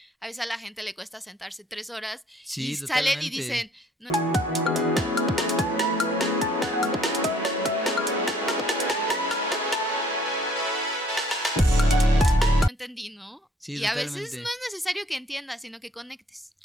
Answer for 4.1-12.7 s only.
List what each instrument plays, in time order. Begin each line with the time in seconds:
Already playing: supersaw synth E3 E4 F#4 D5 C#6, grand piano B3 D4 F#4 G#4, riser
4.14 synth pluck G#5, closed hi-hat
4.34 synth pluck F#5, kick, closed hi-hat
4.46 supersaw synth E3 E4 F#4 D5 B5
4.55 closed hi-hat
4.66 supersaw synth E3 E4 F#4 D5 G#5, grand piano B3 D4 F#4 G#4, high woodblock
4.75 grand piano B3 D4 F#4 G#4, closed hi-hat
4.96 supersaw synth A3 E4 B4 C#5 G#5, grand piano B3 C#4 E4 G#4, kick, snare, closed hi-hat
5.17 closed hi-hat, high woodblock
5.27 supersaw synth A3 E4 B4 C#5 G#5, grand piano B3 C#4 E4 G#4, kick
5.38 snare, closed hi-hat
5.49 closed hi-hat
5.59 supersaw synth A3 E4 B4 C#5 B5, synth pluck A5, kick, closed hi-hat
5.79 synth pluck B5, snare, closed hi-hat
6.00 supersaw synth A3 E4 B4 C#5 G#5, closed hi-hat, high woodblock
6.20 grand piano B3 C#4 E4 G#4, snare, closed hi-hat
6.41 supersaw synth A3 E4 B4 C#5 F#5, synth pluck A5, kick, closed hi-hat
6.61 supersaw synth A3 E4 B4 C#5 G#5, grand piano B3 C#4 E4 G#4, synth pluck F#5, kick, snare, closed hi-hat
6.73 synth pluck F#5
6.83 closed hi-hat, high woodblock
6.92 supersaw synth A3 E4 B4 C#5 G#5, grand piano B3 C#4 E4, kick
6.96 grand piano G#4
7.03 snare, closed hi-hat
7.15 closed hi-hat
7.24 supersaw synth A3 E4 B4 C#5 B5, synth pluck E5, kick, closed hi-hat
7.45 synth pluck C#5, snare, closed hi-hat
7.65 supersaw synth A3 E4 B4 C#5 G#5, synth pluck E5, kick, closed hi-hat
7.85 grand piano B3 C#4 E4 G#4, snare, closed hi-hat
7.97 high woodblock
8.07 supersaw synth A3 E4 B4 C#5 F#5, closed hi-hat
8.27 supersaw synth F#3 C#4 E4 A4 B4 G#5, grand piano A3 B3 E4 G#4, kick, snare, closed hi-hat
8.48 snare, closed hi-hat, high woodblock
8.58 supersaw synth F#3 C#4 E4 A4 B4 G#5, grand piano A3 B3 E4, kick
8.62 grand piano G#5
8.69 snare, closed hi-hat
8.80 closed hi-hat
8.90 supersaw synth F#3 C#4 E4 A4 B4 B5, synth pluck A5, kick, snare, closed hi-hat
9.10 synth pluck B5, snare, closed hi-hat
9.31 supersaw synth F#3 C#4 E4 A4 B4 G#5, snare, closed hi-hat, high woodblock
9.51 grand piano A3 B3 E4 G#4, snare, closed hi-hat
9.72 supersaw synth F#3 C#4 E4 A4 B4 F#5, synth pluck A5, kick, snare, closed hi-hat
9.93 supersaw synth F#3 C#4 E4 A4 B4 G#5
10.25 supersaw synth F#3 C#4 E4 A4 B4 G#5
10.55 supersaw synth F#3 C#4 E4 A4 B4 B5
11.08 supersaw synth F#3 C#4 E4 A4 B4 A5
11.17 snare
11.29 supersaw synth F#3 C#4 E4 A4 B4 G#5, snare
11.45 snare
11.59 sub bass D1, supersaw synth D3 D4 E4 C#5 F#5, synth pluck F#5, kick, closed hi-hat, crash
11.79 closed hi-hat, high woodblock
11.91 sub bass D1, supersaw synth D3 D4 E4 C#5 F#5, synth pluck F#5, closed hi-hat
12.00 closed hi-hat
12.21 sub bass D1, supersaw synth D3 D4 E4 C#5 B5, synth pluck A5 B5, kick, closed hi-hat
12.25 closed hi-hat
12.28 closed hi-hat
12.41 synth pluck B5, snare, closed hi-hat
12.62 sub bass D1, supersaw synth D3 D4 E4 C#5 F#5, synth pluck F#5, kick, closed hi-hat, high woodblock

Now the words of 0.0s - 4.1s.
a veces a la gente le cuesta sentarse tres horas y salen y dicen, no